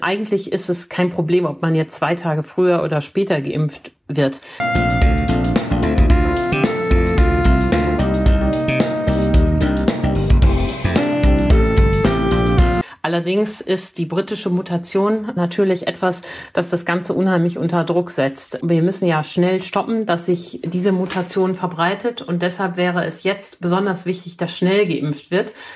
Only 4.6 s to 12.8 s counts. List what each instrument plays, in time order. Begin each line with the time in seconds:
Already playing: string machine A#2 C3 A3 D4, alto saxophone F5
4.63 closed hi-hat
4.74 slap bass A#1, analog polysynth A3 C4 D4 F4, closed hi-hat
4.90 closed hi-hat
5.02 slap bass D2, kick, closed hi-hat
5.17 closed hi-hat
5.28 slap bass A#1, analog polysynth A3 C4 D4 F4, closed hi-hat
5.44 closed hi-hat
5.56 snare
5.70 slap bass A#1, analog polysynth A3 C4 D4 F4, closed hi-hat
5.82 slap bass D2, string machine C3 F3 E5, analog polysynth A3 C4 E4 F4, closed hi-hat
5.98 slap bass D#2, kick, closed hi-hat
6.10 slap bass D2, alto saxophone F4, kick, closed hi-hat
6.24 analog polysynth A3 C4 E4 F4
6.37 closed hi-hat
6.52 slap bass D3, alto saxophone G4, closed hi-hat
6.64 alto saxophone A4, snare
6.90 slap bass F2, analog polysynth A3 C4 E4 F4, kick, closed hi-hat
7.06 closed hi-hat
7.18 slap bass D2, alto saxophone F4, kick, closed hi-hat
7.45 slap bass C2, analog polysynth A3 C4 E4 F4, kick, closed hi-hat
7.61 closed hi-hat
7.72 slap bass D2, alto saxophone F4, snare
7.87 analog polysynth A3 C4 E4 F4
7.98 slap bass C2, string machine G3 A#3 D#4, analog polysynth A#3 D#4 G4 D5, alto saxophone D#4, closed hi-hat
8.14 closed hi-hat
8.26 slap bass C2, kick, closed hi-hat
8.41 analog polysynth A#3 D#4 G4 D5
8.53 closed hi-hat
8.68 slap bass C3, closed hi-hat
8.80 snare
9.07 slap bass C2, analog polysynth A#3 D#4 G4 D5, open hi-hat
9.22 closed hi-hat
9.34 slap bass D#2, kick, closed hi-hat
9.61 slap bass C2, analog polysynth A#3 D4 D#4 G4, closed hi-hat
9.77 closed hi-hat
9.88 snare
10.03 slap bass C2, analog polysynth A#3 D4 D#4 G4
10.15 slap bass G1, open hi-hat
10.30 slap bass F#1, kick, closed hi-hat
10.42 slap bass F1, string machine C3 F3 A3 E4, analog polysynth A3 C4 E4 G4, kick, crash
10.69 closed hi-hat
10.84 slap bass F2, analog polysynth A3 C4 E4 G4, closed hi-hat
10.96 alto saxophone D4, snare
11.23 slap bass C2, analog polysynth A3 C4 E4 G4, kick, closed hi-hat
11.39 closed hi-hat
11.50 slap bass A1, analog polysynth A3 C4 E4 G4, alto saxophone A4, kick, closed hi-hat
11.66 closed hi-hat
11.77 slap bass G1, kick, closed hi-hat
11.93 closed hi-hat
12.04 slap bass A1, analog polysynth A3 C4 E4 G4, alto saxophone G4, snare
12.31 slap bass A#1, string machine A#2 D4, analog polysynth A3 C4 D4 F4, closed hi-hat
12.46 closed hi-hat
12.58 slap bass A#1, alto saxophone F4, kick, closed hi-hat
12.73 closed hi-hat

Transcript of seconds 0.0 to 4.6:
Eigentlich ist es kein Problem, ob man jetzt zwei Tage früher oder später geimpft wird.